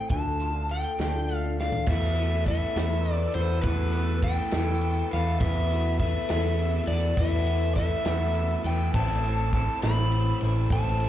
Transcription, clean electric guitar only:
Already playing: A3 C4 E4
0.12 D3
0.41 F4
0.71 A3
1.01 D4
1.29 A3
1.60 D4
1.89 E2 B2 E3 A3 B3 E4
2.19 E3 A3 B3 E4
2.48 E3 A3 B3 E4
2.78 E2 B2 E3 A3 B3 E4
3.37 E3 A3 B3 E4
3.65 E2 B2 E3 A3 B3 E4
3.95 E3 A3 B3 E4
4.25 E3 A3 B3 E4
4.54 E2 B2 E3 A3 B3 E4
5.13 E3 A3 B3 E4
5.41 E2 B2 E3 A3 B3 E4
5.72 E3 A3 B3 E4
6.01 E3 A3 B3 E4
6.30 E2 B2 E3 A3 B3 E4
6.89 E3 A3 B3 E4
7.19 E2 B2 E3 A3 B3 E4
7.48 E3 A3 B3 E4
7.77 E3 A3 B3 E4
8.06 E2 B2 E3 A3 B3 E4
8.66 E3 A3 B3 E4
8.96 A2 E3 A3 C4 E4
9.26 A3 C4 E4
9.55 E3 A3 C4 E4
9.84 A2 E3 A3 C4 E4
10.43 A3 C4 E4
10.72 A2 E3 A3 C4 E4
11.02 A3 C4 E4

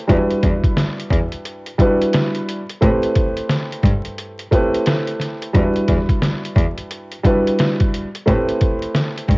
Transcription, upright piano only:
0.07 G3 D4 E4 F#4 B4
1.78 G3 D4 E4 F#4 B4
2.81 A3 C4 E4 G4 B4
4.51 A3 C4 E4 G4 B4
5.53 G3 D4 E4 F#4 B4
7.23 G3 D4 E4 F#4 B4
8.26 A3 C4 E4 G4 B4

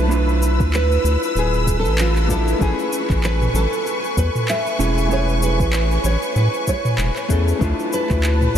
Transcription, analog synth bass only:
Already playing: B1
0.60 D2
1.04 D2
1.35 D1
1.85 A1
2.61 A1
3.10 A1
3.54 A1
4.17 E2
4.79 E1
5.60 A1
6.04 A1
6.36 A2
6.98 E1
7.30 E2
7.61 D2
8.10 D2
8.54 D2

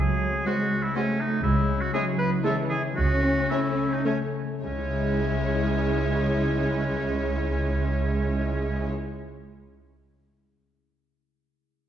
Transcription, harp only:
Already playing: C#3 F#4
0.14 G#3
0.30 C4
0.47 F#4
0.63 G#4
0.79 F#4
0.96 C4
1.12 G#3
1.28 C4
1.44 C#3
1.61 G#3
1.77 C#4
1.94 E4
2.11 G#4
2.28 E4
2.45 C#4
2.62 G#3
2.80 C#4
2.97 C#3
3.15 A3
3.32 C#4
3.50 A3
3.68 A4
3.87 C#4
4.06 A3
4.25 C#4
4.44 A3
4.64 C#3
4.71 C#4
4.78 E4
4.85 G#4
4.92 E5

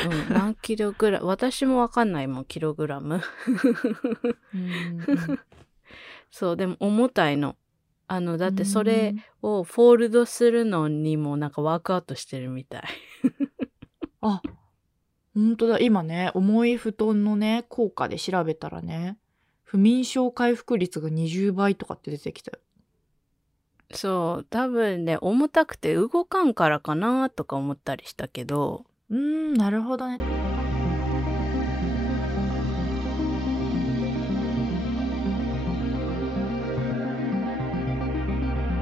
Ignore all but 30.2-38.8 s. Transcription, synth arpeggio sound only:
30.30 D#4
30.44 G3
30.58 C4
30.71 C3
30.85 F3
30.99 C3
31.13 C4
31.26 D#4
31.40 G3
31.54 C4
31.68 C3
31.82 F3
31.95 C3
32.09 C4
32.23 D#4
32.37 G3
32.50 C4
32.64 C3
32.78 F3
32.92 C3
33.05 C4
33.19 D#4
33.33 G3
33.47 C4
33.60 C3
33.74 F3
33.88 C3
34.02 C4
34.16 D#4
34.29 G3
34.43 C4
34.57 C3
34.71 F3
34.84 C3
34.98 C4
35.12 D#4
35.26 G3
35.40 C4
35.53 C3
35.67 F3
35.81 C3
35.94 C4
36.08 F3
36.22 C4
36.36 G3
36.50 A#3
36.63 C4
36.77 C3
36.91 C3
37.05 C4
37.18 D#4
37.32 G3
37.46 C4
37.60 C3
37.73 F3
37.87 C3
38.01 C4
38.14 D#4
38.28 G3
38.42 C4
38.56 C3
38.70 F3

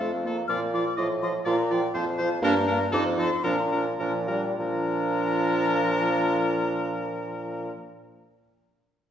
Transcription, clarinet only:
0.00 F4
0.25 F4
0.49 F4
0.73 F4
0.97 F4
1.22 F4
1.46 F4
1.70 F4
1.94 F4
2.18 F4
2.43 D4
2.68 D4
2.93 D#4
3.19 D#4
3.45 D4
3.73 D4
4.01 D4
4.30 D4
4.60 D4

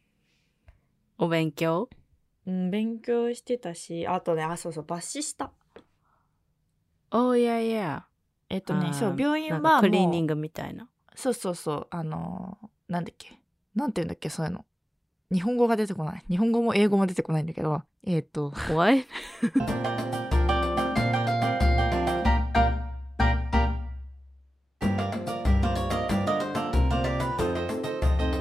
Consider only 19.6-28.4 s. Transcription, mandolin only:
20.31 A#4
20.49 D5
20.96 F5
21.13 G5
21.27 F5
21.60 F5
22.25 F5 G5 A#5
22.55 F5 G5 A#5
23.20 F5 G5 A#5
23.53 F5 G5 A#5

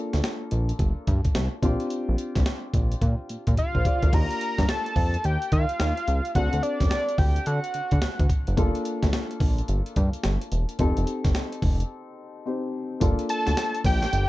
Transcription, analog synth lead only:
3.58 F5
4.14 A#5
4.69 A5
5.25 G5
5.53 F5
6.36 F#5
6.63 D5
6.90 D5
7.18 G5
7.46 F#5
13.30 A5
13.86 G5

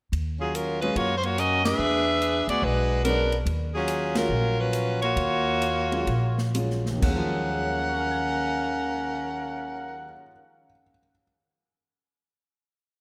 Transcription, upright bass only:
0.12 D#2
0.96 F#2
1.79 E2
2.48 D2
2.62 B1
3.45 D#2
4.29 A#1
5.16 D#2
6.07 A#1
7.02 D#2

